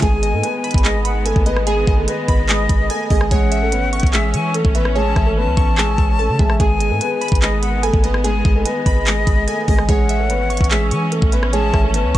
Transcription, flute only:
0.02 G#5
0.84 D#5
1.05 F#5
1.66 G#5
2.08 D#5
3.31 F#5
4.13 E5
4.34 G#5
4.96 A5
5.36 A5
6.60 G#5
7.42 D#5
7.62 F#5
8.24 G#5
8.65 D#5
9.89 F#5
10.71 E5
10.91 G#5
11.53 A5
11.94 A5

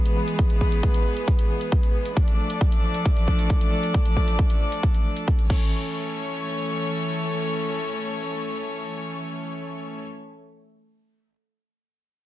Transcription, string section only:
Already playing: E3 G#3 B3 G#4 B4
2.17 F3 A3 D4 A4 D5
5.50 E3 A3 C#4 A4 C#5

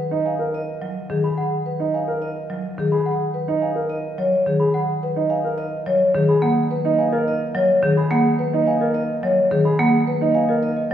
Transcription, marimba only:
0.82 F#3
1.10 D#3
2.50 F#3
2.78 D#3
4.18 F#3
4.46 D#3
5.86 F#3
6.15 D#3
6.42 A#3
7.55 F#3
7.83 D#3
8.11 A#3
9.23 F#3
9.51 D#3
9.79 A#3

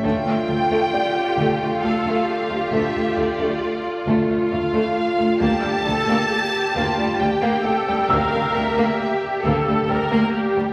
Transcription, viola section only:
0.93 G4
1.82 A4
2.27 G4
3.61 F4
5.41 G4
5.87 A4
6.31 G4
6.76 F4
7.21 G4
7.65 A4
8.10 A#4
8.99 G4
9.43 A4
9.89 A#4
10.33 G4

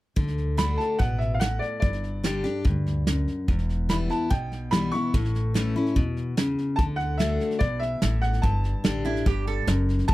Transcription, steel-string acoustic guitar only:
0.16 D3
0.57 D3 A3 D4 F#4
0.99 B2
1.41 A2
1.82 G2
2.23 D3 G3 D4 G4
2.44 D4 G4
2.65 G2
3.07 F#2
3.48 E2
3.89 E3 G3 B3 E4
4.10 B3 E4
4.30 B2
4.71 E3 G3 B3 E4
4.93 B3 E4
5.14 A2
5.54 E3 A3 C#4 E4
5.76 C#4 E4
5.96 B2
6.37 C#3
6.79 D3
7.19 D3 A3 D4 F#4
7.61 B2
8.02 A2
8.44 G2
8.84 D3 G3 D4 G4
9.05 D4 G4
9.26 G2
9.67 F#2
10.08 E2

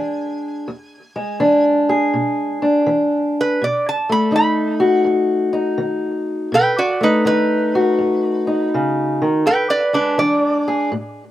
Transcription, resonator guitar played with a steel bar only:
Already playing: G#5
3.41 B4
3.64 D5
3.89 A5
4.12 B5
4.36 B5
6.54 B4 G5
6.78 F#4 D5
7.03 D#4 B4
7.27 B4
9.47 B4 G5
9.70 B4 D5
9.94 D4 B4
10.19 D5

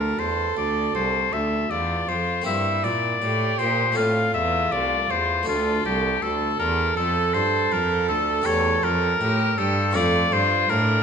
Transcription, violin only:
Already playing: A4
1.71 F4
2.46 E4
3.21 G4
3.97 F4
5.48 A4
6.23 A4
9.21 G4
9.58 G4
9.95 F4
10.69 D4

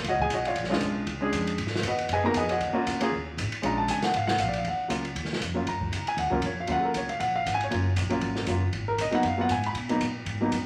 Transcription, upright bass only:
0.04 C#2
0.30 B1
0.56 A#1
0.81 B1
1.07 C#2
1.32 F2
1.59 G#2
1.83 D#2
2.09 F#2
2.35 F2
2.60 D#2
2.75 muted upright bass stroke
2.86 C#2
3.01 muted upright bass stroke
3.12 D#2
3.37 G#1
3.51 muted upright bass stroke
3.63 A#1
3.88 C#2
4.14 G#1
4.39 A#1
4.64 D#2
4.79 muted upright bass stroke
4.90 C#2
5.15 D#2
5.41 F2
5.67 F#2
5.92 C#2
6.07 muted upright bass stroke
6.17 D#2
6.25 C#2
6.33 A#1
6.42 F2
6.68 D#2
6.83 muted upright bass stroke
6.94 C#2
7.20 A#1
7.46 G#1
7.71 F#1
7.96 A#1
8.21 G#1
8.47 F#1
8.73 G#1
8.98 B1
9.13 muted upright bass stroke
9.23 F#2
9.49 G#2
9.74 B2
10.01 A#2
10.26 G#2
10.52 F#2

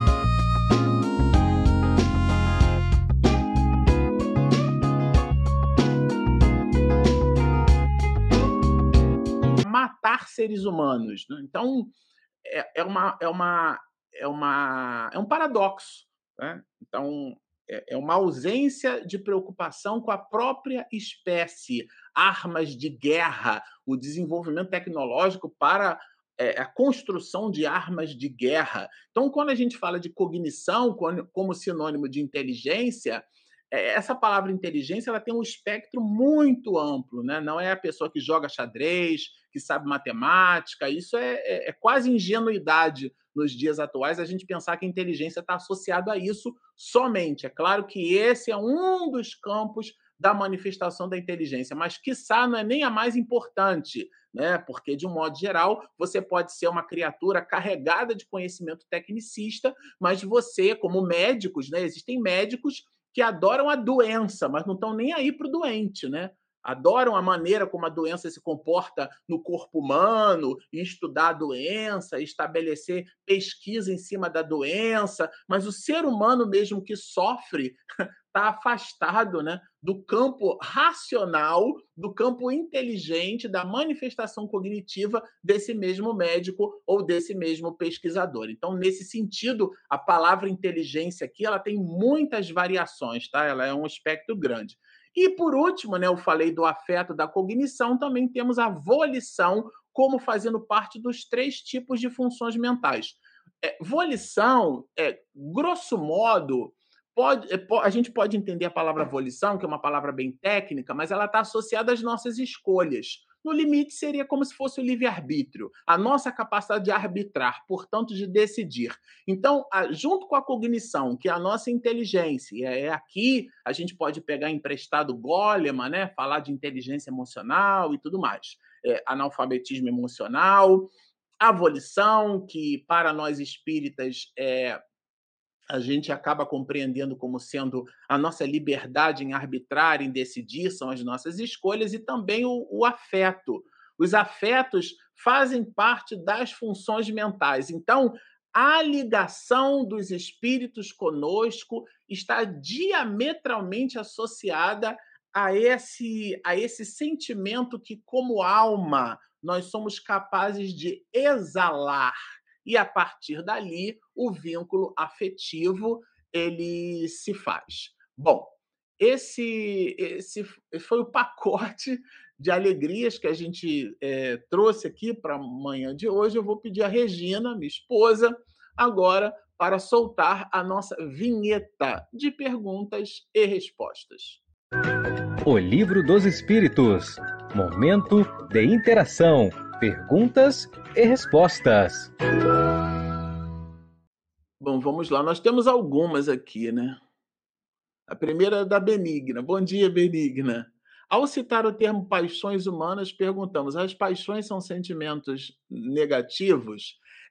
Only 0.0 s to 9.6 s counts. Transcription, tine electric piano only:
0.70 G#3 C4 C#4 F4
1.33 G#3 C4 D#4 G5
3.23 G#3 C4 D#4 G5
3.87 G#3 B3 D#4 F4
5.78 G#3 B3 D#4 F4
6.41 G#3 B3 D#4 F4
8.30 G#3 B3 D#4 G4
8.95 A#3 C#4 E4 G4

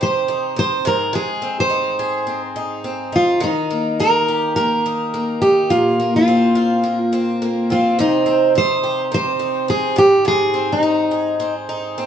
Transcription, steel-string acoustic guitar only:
0.03 C5
0.59 C5
0.87 A#4
1.15 G#4
1.60 C5
3.16 F4
3.44 D#4
4.00 A#4
4.56 A#4
5.42 G4
5.70 F4
6.16 F4
7.72 F4
8.00 D#4
8.58 C5
9.14 C5
9.70 G#4
9.98 G4
10.28 G#4
10.72 D#4

